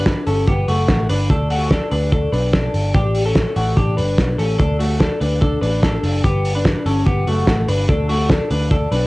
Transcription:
0.00 0.14 G1 medium
0.00 0.25 D4 medium
0.00 0.25 B4 medium
0.06 kick loud
0.06 snare medium
0.06 closed hi-hat medium
0.27 0.45 G1 medium
0.27 0.48 C#4 soft
0.27 0.47 A4 medium
0.27 open hi-hat medium
0.47 0.65 G1 medium
0.47 0.69 B3 medium
0.47 0.68 G4 medium
0.47 kick medium
0.47 closed hi-hat medium
0.68 0.86 F#1 medium
0.68 1.07 A3 soft
0.68 1.07 F#4 medium
0.68 open hi-hat medium
0.88 1.06 A1 medium
0.88 kick loud
0.88 snare loud
0.88 closed hi-hat medium
1.09 1.27 G1 medium
1.09 1.30 D4 medium
1.09 1.30 B4 medium
1.09 open hi-hat medium
1.30 1.79 D2 medium
1.30 1.51 D4 medium
1.30 1.50 A4 medium
1.30 kick loud
1.30 closed hi-hat medium
1.50 1.72 A3 medium
1.50 1.71 F#4 medium
1.50 open hi-hat medium
1.71 1.91 D4 medium
1.71 1.91 A4 medium
1.71 kick medium
1.71 snare medium
1.71 closed hi-hat medium
1.91 2.27 D2 medium
1.91 2.12 D4 soft
1.91 2.12 B4 medium
1.91 open hi-hat medium
2.12 2.32 D4 medium
2.12 2.32 A4 medium
2.12 kick medium
2.12 closed hi-hat medium
2.33 2.68 B1 medium
2.33 2.53 D4 medium
2.33 2.53 B4 medium
2.33 open hi-hat medium
2.53 2.92 D4 medium
2.53 2.92 A4 medium
2.53 kick loud
2.53 snare loud
2.53 closed hi-hat medium
2.74 2.92 G1 medium
2.74 open hi-hat medium
2.94 3.44 A1 loud
2.94 3.24 D4 medium
2.94 3.24 G4 medium
2.94 kick loud
2.94 closed hi-hat medium
3.15 open hi-hat medium
3.26 3.55 C#4 medium
3.26 3.55 A4 medium
3.35 kick loud
3.35 snare loud
3.35 closed hi-hat medium
3.56 3.74 A1 medium
3.56 3.77 A3 soft
3.56 3.76 F#4 medium
3.56 open hi-hat medium
3.77 3.99 A1 medium
3.77 3.97 D4 medium
3.77 3.97 G4 medium
3.77 kick medium
3.77 closed hi-hat medium
3.97 4.15 G1 medium
3.97 4.37 D4 soft
3.97 4.36 B4 medium
3.97 open hi-hat medium
4.18 4.36 B1 medium
4.18 kick loud
4.18 snare medium
4.18 closed hi-hat medium
4.39 4.56 A1 medium
4.39 4.59 C#4 medium
4.39 4.57 A4 medium
4.39 open hi-hat medium
4.59 5.08 D2 medium
4.59 4.80 D4 medium
4.59 4.79 A4 medium
4.59 kick loud
4.59 closed hi-hat medium
4.79 5.01 A3 medium
4.79 4.99 F#4 medium
4.79 open hi-hat medium
5.00 5.20 D4 medium
5.00 5.20 A4 medium
5.00 kick loud
5.00 snare loud
5.00 closed hi-hat medium
5.20 5.56 D2 medium
5.20 5.41 D4 soft
5.20 5.41 B4 medium
5.20 open hi-hat medium
5.41 5.61 D4 medium
5.41 5.61 A4 medium
5.41 kick medium
5.41 closed hi-hat medium
5.61 5.97 A1 medium
5.61 5.82 D4 medium
5.61 5.82 B4 medium
5.61 open hi-hat medium
5.83 6.22 D4 medium
5.83 6.22 A4 medium
5.83 kick loud
5.83 snare medium
5.83 closed hi-hat medium
6.03 6.21 F#1 medium
6.03 open hi-hat medium
6.24 6.73 G1 medium
6.24 6.54 B3 medium
6.24 6.53 G4 medium
6.24 kick loud
6.24 closed hi-hat medium
6.45 open hi-hat medium
6.55 6.85 D4 medium
6.55 6.84 B4 medium
6.65 kick loud
6.65 snare loud
6.65 closed hi-hat medium
6.86 7.03 G1 medium
6.86 7.07 C#4 medium
6.86 7.06 A4 medium
6.86 open hi-hat medium
7.06 7.24 G1 medium
7.06 7.27 B3 medium
7.06 7.27 G4 medium
7.06 kick loud
7.06 closed hi-hat medium
7.27 7.45 F#1 medium
7.27 7.66 A3 medium
7.27 7.66 F#4 medium
7.27 open hi-hat medium
7.47 7.65 A1 medium
7.47 kick loud
7.47 snare loud
7.47 closed hi-hat medium
7.68 7.86 G1 medium
7.68 7.88 D4 medium
7.68 7.88 B4 medium
7.68 open hi-hat medium
7.89 8.38 D2 medium
7.89 8.10 D4 medium
7.89 8.09 A4 medium
7.89 kick loud
7.89 closed hi-hat medium
8.09 8.30 A3 medium
8.09 8.30 F#4 medium
8.09 open hi-hat medium
8.30 8.50 D4 medium
8.30 8.50 A4 medium
8.30 kick loud
8.30 snare loud
8.30 closed hi-hat medium
8.51 8.86 D2 medium
8.51 8.71 D4 soft
8.51 8.71 B4 medium
8.51 open hi-hat medium
8.71 8.91 D4 medium
8.71 8.91 A4 medium
8.71 kick medium
8.71 closed hi-hat medium
8.92 9.06 B1 medium
8.92 9.06 D4 medium
8.92 9.06 B4 medium
8.92 open hi-hat medium

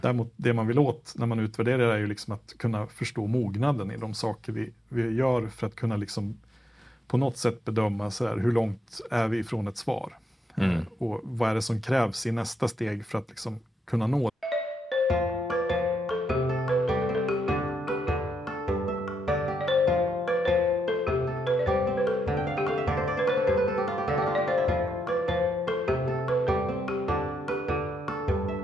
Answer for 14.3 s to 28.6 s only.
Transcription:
14.43 14.50 E5 medium
14.52 14.92 D5 medium
14.92 15.52 C5 medium
15.10 15.68 F3 medium
15.10 16.61 F4 medium
15.10 calabash thump medium
15.10 calabash click soft
15.29 calabash click soft
15.50 15.71 B4 medium
15.50 16.61 D5 medium
15.50 calabash click medium
15.60 calabash click soft
15.69 16.34 F3 medium
15.69 16.10 C5 medium
15.69 calabash thump medium
16.09 16.30 A4 medium
16.09 calabash click medium
16.29 17.53 C3 medium
16.29 16.70 G4 medium
16.29 calabash thump medium
16.49 17.81 A4 medium
16.58 calabash click soft
16.68 16.88 B4 medium
16.68 calabash click medium
16.88 17.53 G3 medium
16.88 18.30 G4 medium
16.88 17.01 A4 medium
16.88 calabash thump medium
17.02 17.13 A4 medium
17.09 17.94 C4 medium
17.15 17.29 A4 medium
17.29 17.49 G4 medium
17.29 calabash click medium
17.48 18.07 D3 medium
17.48 19.16 D4 medium
17.48 17.89 F4 medium
17.48 calabash thump medium
17.48 calabash click soft
17.68 calabash click soft
17.87 18.08 G4 medium
17.87 19.11 B4 medium
17.87 calabash click medium
17.98 calabash click soft
18.07 18.73 D3 medium
18.07 18.63 F4 medium
18.07 calabash thump medium
18.47 19.79 A4 medium
18.47 calabash click medium
18.68 19.93 G2 medium
18.68 calabash thump medium
18.88 19.93 E5 medium
18.98 calabash click soft
19.08 calabash click medium
19.27 19.93 D3 medium
19.27 20.27 D5 medium
19.27 19.59 D5 medium
19.27 calabash thump medium
19.48 20.89 G4 medium
19.61 19.68 D5 medium
19.68 20.30 C5 loud
19.68 calabash click soft
19.87 20.46 F3 medium
19.87 21.39 F4 medium
19.87 calabash thump medium
19.87 calabash click soft
20.08 calabash click soft
20.28 20.46 B4 medium
20.28 21.38 D5 medium
20.28 calabash click medium
20.38 calabash click soft
20.45 21.12 F3 medium
20.45 20.84 C5 loud
20.45 calabash thump medium
20.88 21.06 A4 medium
20.88 22.06 C5 medium
21.07 22.32 C3 medium
21.07 21.48 G4 medium
21.07 calabash thump medium
21.27 22.59 A4 medium
21.38 calabash click soft
21.47 21.60 B4 medium
21.47 calabash click medium
21.59 21.67 D5 medium
21.66 22.32 G3 medium
21.66 23.09 G4 medium
21.66 21.98 C5 medium
21.66 calabash thump medium
21.87 23.33 C4 medium
21.97 22.07 B4 medium
22.07 22.59 A4 medium
22.07 calabash click medium
22.26 22.86 D3 medium
22.26 calabash thump medium
22.37 22.56 G5 medium
22.47 22.67 F5 medium
22.57 22.67 G4 medium
22.57 23.50 G5 medium
22.67 23.20 A4 medium
22.67 23.67 F5 medium
22.67 calabash click medium
22.78 23.81 E5 medium
22.87 23.52 D3 medium
22.87 23.07 D5 medium
22.87 calabash thump medium
22.97 23.17 C5 medium
22.97 calabash click soft
23.08 24.18 D5 medium
23.08 calabash click soft
23.17 23.28 B4 medium
23.17 23.47 C5 medium
23.27 23.53 B4 medium
23.27 23.49 C5 medium
23.27 calabash click medium
23.37 23.67 A4 medium
23.47 24.72 G2 medium
23.47 24.10 B4 medium
23.47 24.66 C5 medium
23.47 calabash thump medium
23.47 calabash click soft
23.57 24.80 B4 medium
23.68 24.07 A4 medium
23.68 calabash click soft
23.78 23.97 G4 medium
23.87 24.27 F4 medium
23.87 calabash click medium
23.97 24.17 G4 medium
23.97 calabash click soft
24.07 24.72 D3 medium
24.07 25.40 A4 medium
24.07 24.21 D5 medium
24.07 calabash thump soft
24.18 24.37 G4 medium
24.22 24.34 D5 medium
24.27 24.47 F4 medium
24.27 calabash click soft
24.35 25.79 G4 medium
24.35 24.48 D5 loud
24.48 24.68 F4 medium
24.48 25.10 C5 medium
24.48 calabash click soft
24.58 25.34 E4 medium
24.67 25.27 F3 medium
24.67 26.20 F4 medium
24.67 calabash thump medium
24.67 calabash click soft
24.88 calabash click soft
25.07 25.17 B4 medium
25.07 26.19 D5 medium
25.07 calabash click medium
25.18 calabash click soft
25.28 25.93 F3 medium
25.28 25.69 C5 medium
25.28 calabash thump medium
25.67 25.86 A4 medium
25.67 26.86 C5 medium
25.67 calabash click medium
25.88 27.13 C3 medium
25.88 26.29 G4 medium
25.88 calabash thump medium
26.08 27.39 A4 medium
26.18 calabash click soft
26.28 26.47 B4 medium
26.28 calabash click medium
26.47 27.13 G3 medium
26.47 27.89 G4 medium
26.47 26.89 A4 medium
26.47 calabash thump medium
26.69 27.54 C4 medium
26.88 27.09 G4 medium
26.88 calabash click medium
27.08 27.67 D3 medium
27.08 28.63 D4 medium
27.08 27.45 F4 medium
27.08 calabash thump medium
27.08 calabash click soft
27.28 calabash click soft
27.48 27.67 G4 medium
27.48 28.63 B4 medium
27.48 calabash click medium
27.58 calabash click soft
27.68 28.33 D3 medium
27.68 28.25 F4 medium
27.68 calabash thump medium
28.08 28.63 A4 medium
28.08 calabash click medium
28.28 28.63 G2 medium
28.28 calabash thump medium
28.48 28.63 E5 medium
28.59 calabash click soft

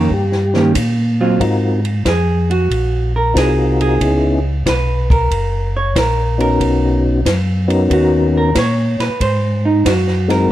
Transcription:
0.00 0.12 A#4 medium
0.10 0.73 G2 medium
0.10 0.73 G4 medium
0.10 kick soft
0.32 snare soft
0.54 0.73 D#3 medium
0.54 0.74 A#3 medium
0.54 0.74 C#4 medium
0.54 0.74 G4 medium
0.54 snare soft
0.75 1.38 A#2 medium
0.75 kick soft
0.75 hi-hat pedal medium
0.75 ride medium
1.21 1.39 F#3 medium
1.21 1.39 C4 medium
1.21 1.39 F4 medium
1.40 2.03 G#2 medium
1.40 1.80 C4 soft
1.40 1.80 D#4 soft
1.40 1.80 F4 soft
1.40 1.80 F#4 soft
1.40 1.80 A#4 medium
1.40 kick soft
1.40 ride medium
1.85 ride soft
2.05 2.68 F2 medium
2.05 2.50 G#4 medium
2.05 kick soft
2.05 snare medium
2.05 hi-hat pedal soft
2.05 ride medium
2.51 3.11 F#4 medium
2.51 ride soft
2.71 3.33 A#1 medium
2.71 kick soft
2.71 ride soft
3.16 3.35 A#4 medium
3.34 3.98 C2 medium
3.34 4.00 C4 medium
3.34 3.99 D#4 medium
3.34 4.00 F4 medium
3.34 4.00 F#4 medium
3.34 3.80 G#4 medium
3.34 4.00 A#4 medium
3.34 kick soft
3.34 snare medium
3.34 hi-hat pedal medium
3.34 ride medium
3.81 4.42 G#4 medium
3.81 ride soft
3.99 4.64 C#2 medium
3.99 4.40 B3 medium
3.99 4.40 C#4 soft
3.99 4.40 D#4 medium
3.99 4.40 E4 soft
3.99 4.40 G#4 medium
3.99 kick soft
3.99 ride medium
4.66 5.29 B1 medium
4.66 5.10 B4 medium
4.66 kick soft
4.66 snare medium
4.66 hi-hat pedal medium
4.66 ride medium
5.10 5.71 A#4 medium
5.10 kick soft
5.10 ride soft
5.31 5.94 F#1 medium
5.31 kick soft
5.31 ride medium
5.77 5.96 C#5 loud
5.96 6.59 A#1 medium
5.96 6.40 A#4 medium
5.96 kick soft
5.96 snare medium
5.96 hi-hat pedal soft
5.96 ride medium
6.38 7.20 B3 medium
6.38 7.21 C#4 medium
6.38 7.21 D#4 medium
6.38 7.21 F#4 medium
6.38 7.01 A#4 medium
6.38 ride soft
6.60 7.24 B1 medium
6.60 kick soft
6.60 ride medium
7.25 7.89 F#2 medium
7.25 kick soft
7.25 snare medium
7.25 hi-hat pedal medium
7.25 ride medium
7.68 8.50 B3 medium
7.68 8.50 C#4 medium
7.68 8.50 D#4 medium
7.68 8.50 F#4 medium
7.68 8.51 A#4 medium
7.68 ride soft
7.90 8.54 D#2 medium
7.90 8.35 F#4 medium
7.90 kick soft
7.90 ride medium
8.37 8.56 A#4 medium
8.55 8.97 A#2 medium
8.55 9.00 C#5 medium
8.55 kick soft
8.55 snare medium
8.55 hi-hat pedal medium
8.55 ride medium
8.99 9.10 A#2 soft
8.99 9.20 B4 medium
8.99 snare soft
8.99 ride soft
9.20 9.84 G#2 medium
9.20 9.64 C5 medium
9.20 kick soft
9.20 ride medium
9.65 9.85 D#4 medium
9.85 10.48 F#2 medium
9.85 10.29 F#4 medium
9.85 kick soft
9.85 snare medium
9.85 hi-hat pedal medium
9.85 ride medium
10.07 snare soft
10.28 10.52 G#3 medium
10.28 10.52 C4 medium
10.28 10.52 D#4 medium
10.28 10.52 F#4 medium
10.28 10.52 A#4 medium
10.28 10.50 A#4 medium
10.28 snare soft
10.28 ride soft

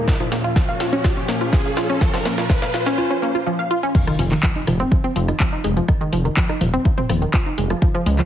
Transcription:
0.00 2.94 A#2 medium
0.00 riser medium
0.08 0.15 F3 medium
0.08 2.95 F3 medium
0.08 2.95 C#4 medium
0.08 kick loud
0.08 snare medium
0.08 closed hi-hat soft
0.20 0.24 F3 loud
0.20 closed hi-hat soft
0.32 0.39 A#3 medium
0.32 snare medium
0.32 open hi-hat loud
0.32 mid tom medium
0.44 0.48 F4 medium
0.44 closed hi-hat soft
0.56 0.67 F3 medium
0.56 kick loud
0.56 snare medium
0.56 closed hi-hat soft
0.69 0.73 F5 medium
0.69 closed hi-hat soft
0.69 mid tom medium
0.80 0.85 F4 medium
0.80 snare medium
0.80 open hi-hat medium
0.93 1.03 C#4 loud
0.93 closed hi-hat soft
1.04 1.12 F4 medium
1.04 kick loud
1.04 snare medium
1.04 closed hi-hat soft
1.04 mid tom loud
1.17 1.21 C#4 medium
1.17 closed hi-hat soft
1.28 1.36 A#3 medium
1.28 snare medium
1.28 open hi-hat loud
1.41 1.45 F4 medium
1.41 closed hi-hat soft
1.41 mid tom loud
1.53 1.63 F3 medium
1.53 kick loud
1.53 snare medium
1.53 closed hi-hat soft
1.65 1.69 F5 medium
1.65 closed hi-hat soft
1.77 1.81 F4 loud
1.77 snare medium
1.77 open hi-hat medium
1.77 mid tom medium
1.89 1.99 C#4 loud
1.89 closed hi-hat soft
2.01 2.08 F3 medium
2.01 kick loud
2.01 snare medium
2.01 closed hi-hat soft
2.14 2.18 F3 loud
2.14 snare medium
2.14 closed hi-hat soft
2.14 mid tom medium
2.25 2.33 A#3 medium
2.25 snare loud
2.25 open hi-hat loud
2.38 2.42 F4 medium
2.38 snare medium
2.38 closed hi-hat soft
2.50 2.60 F3 medium
2.50 kick loud
2.50 snare loud
2.50 closed hi-hat soft
2.50 mid tom medium
2.62 2.66 F5 medium
2.62 snare medium
2.62 closed hi-hat soft
2.74 2.78 F4 medium
2.74 snare loud
2.74 open hi-hat medium
2.86 2.96 C#4 loud
2.86 snare medium
2.86 closed hi-hat soft
2.86 mid tom medium
2.98 3.05 F4 medium
3.11 3.15 C#4 medium
3.22 3.29 A#3 medium
3.35 3.39 F4 medium
3.47 3.57 F3 medium
3.59 3.63 F5 medium
3.71 3.75 F4 loud
3.83 3.93 C#4 loud
3.95 4.02 D#3 medium
3.95 kick loud
3.95 closed hi-hat soft
3.95 crash loud
3.95 impact medium
4.07 4.14 D#3 loud
4.07 cross-stick soft
4.07 closed hi-hat soft
4.19 4.35 F1 loud
4.19 4.23 F3 medium
4.19 open hi-hat loud
4.32 4.38 D#3 medium
4.32 clap soft
4.32 closed hi-hat soft
4.43 4.54 F3 medium
4.43 kick loud
4.43 clap loud
4.43 closed hi-hat soft
4.56 4.62 D#4 medium
4.56 closed hi-hat soft
4.67 4.83 F1 loud
4.67 4.72 F3 medium
4.67 cross-stick medium
4.67 open hi-hat medium
4.67 mid tom medium
4.80 4.90 C4 loud
4.80 closed hi-hat soft
4.92 4.99 F3 medium
4.92 kick loud
4.92 closed hi-hat soft
5.04 5.11 C4 loud
5.04 closed hi-hat soft
5.16 5.31 F1 medium
5.16 5.20 F3 medium
5.16 open hi-hat loud
5.28 5.35 D#3 medium
5.28 cross-stick medium
5.28 closed hi-hat soft
5.40 5.51 F3 medium
5.40 kick loud
5.40 clap loud
5.40 closed hi-hat soft
5.53 5.59 D#4 medium
5.53 closed hi-hat soft
5.64 5.80 F1 medium
5.64 5.71 G#3 medium
5.64 open hi-hat medium
5.77 5.83 F3 medium
5.77 closed hi-hat soft
5.88 5.95 D#3 medium
5.88 kick loud
5.88 cross-stick medium
5.88 closed hi-hat soft
6.01 6.07 D#3 loud
6.01 closed hi-hat soft
6.13 6.28 F1 medium
6.13 6.17 F3 medium
6.13 open hi-hat loud
6.25 6.32 D#3 medium
6.25 closed hi-hat soft
6.37 6.47 F3 medium
6.37 kick loud
6.37 clap loud
6.37 closed hi-hat soft
6.49 6.56 D#4 medium
6.49 cross-stick medium
6.49 closed hi-hat soft
6.61 6.77 D#1 medium
6.61 6.65 F3 medium
6.61 open hi-hat loud
6.61 mid tom medium
6.73 6.83 C4 loud
6.73 closed hi-hat soft
6.85 6.92 F3 medium
6.85 kick loud
6.85 closed hi-hat soft
6.98 7.04 C4 loud
6.98 closed hi-hat soft
6.98 mid tom medium
7.09 7.25 D#1 medium
7.09 7.14 F3 medium
7.09 cross-stick medium
7.09 open hi-hat loud
7.22 7.28 D#3 medium
7.22 closed hi-hat soft
7.33 7.44 F3 medium
7.33 kick loud
7.33 clap loud
7.33 closed hi-hat soft
7.46 7.53 D#4 medium
7.46 closed hi-hat soft
7.58 7.73 F1 medium
7.58 7.65 G#3 medium
7.58 open hi-hat loud
7.70 7.77 F3 medium
7.70 cross-stick medium
7.70 closed hi-hat soft
7.82 7.89 F3 medium
7.82 kick loud
7.82 closed hi-hat soft
7.95 8.01 F3 loud
7.95 closed hi-hat soft
8.06 8.22 C#2 loud
8.06 8.10 G#3 medium
8.06 open hi-hat loud
8.19 8.25 F3 medium
8.19 clap soft
8.19 closed hi-hat soft

